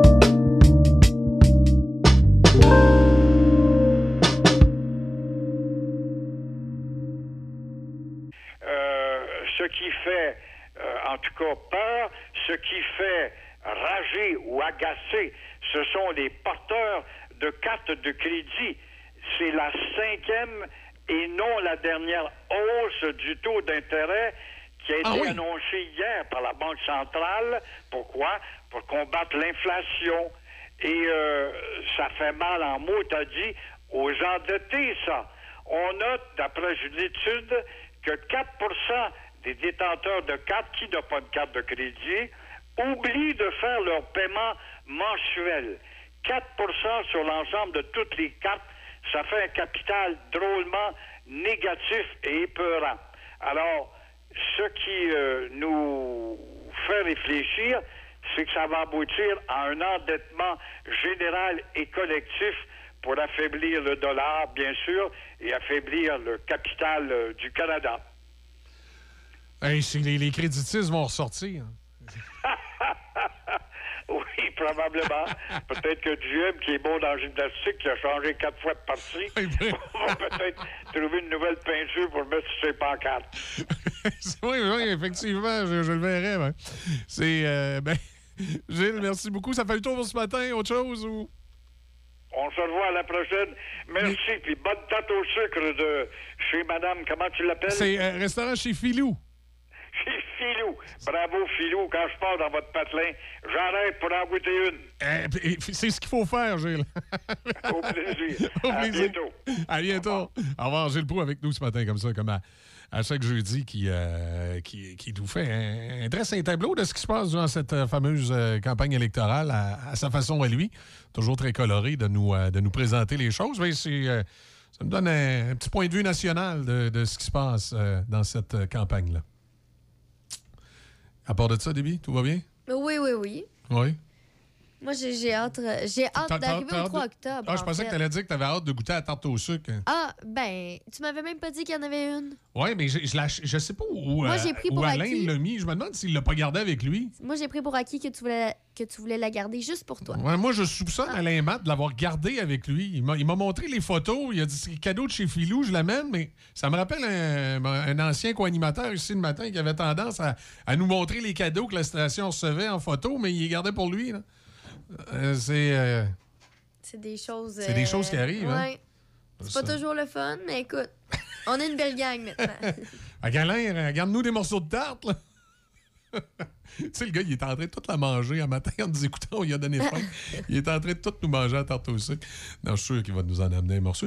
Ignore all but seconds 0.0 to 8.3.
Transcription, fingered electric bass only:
0.05 0.20 C2 medium
0.46 muted fingered electric bass stroke soft
0.62 0.98 D2 medium
1.27 muted fingered electric bass stroke soft
1.43 1.78 C2 medium
2.06 2.21 C2 medium
2.24 2.59 G1 medium
2.62 6.62 C2 medium

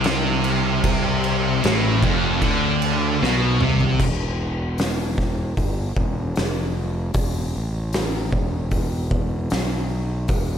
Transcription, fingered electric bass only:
0.00 1.60 C2 loud
1.64 2.01 A1 medium
2.03 2.40 F1 medium
2.42 3.17 D2 loud
3.22 3.59 B1 loud
3.62 3.98 C2 loud
4.00 5.54 E1 medium
5.57 5.94 G1 medium
5.96 6.33 E1 medium
6.38 7.12 F1 loud
7.15 7.52 E1 medium
7.56 8.31 A1 loud
8.33 9.48 E1 medium
9.52 10.27 B1 medium
10.29 10.57 E1 medium

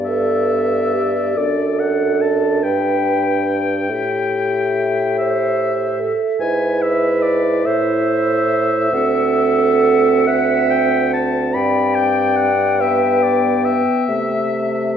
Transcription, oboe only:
0.05 1.39 E5 medium
1.37 1.81 D5 soft
1.79 2.23 F#5 soft
2.21 2.65 A5 soft
2.63 5.17 G5 medium
5.18 6.14 E5 medium
6.40 6.83 G#5 medium
6.82 7.24 E5 soft
7.22 7.67 D5 soft
7.65 10.26 E5 medium
10.27 10.69 F#5 medium
10.70 11.12 G5 medium
11.13 11.55 A5 medium
11.54 11.96 B5 medium
11.95 12.38 G5 medium
12.36 12.82 F#5 medium
12.81 13.24 E5 medium
13.23 13.66 D5 soft
13.65 14.97 E5 medium

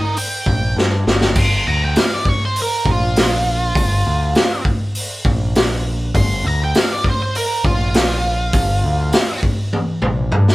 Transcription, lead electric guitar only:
0.00 0.14 A#4 medium
0.00 0.15 G5 medium
0.18 0.75 G5 loud
1.39 1.66 C6 loud
1.68 1.84 A#5 medium
1.84 2.00 G5 medium
2.00 2.12 F5 medium
2.14 2.29 D5 medium
2.29 2.42 C#5 medium
2.45 2.58 C5 medium
2.62 2.88 A#4 medium
2.91 4.64 F4 loud
6.16 6.44 C6 loud
6.48 6.61 A#5 medium
6.64 6.78 G5 medium
6.78 6.91 F5 loud
6.93 7.06 D5 loud
7.10 7.21 C5 loud
7.22 7.36 C5 loud
7.36 7.65 A#4 loud
7.65 9.40 F4 loud

